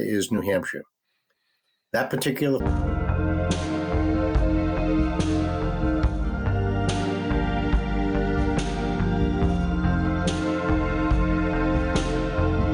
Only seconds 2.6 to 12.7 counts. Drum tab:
SD |----o-------o---|----o-------o---|----o-------o---|
FT |o-----o----o---o|o-----o----o---o|o-----o----o---o|
BD |--------o-------|o-------o-------|--------o-------|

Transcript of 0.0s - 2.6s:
is New Hampshire. That particular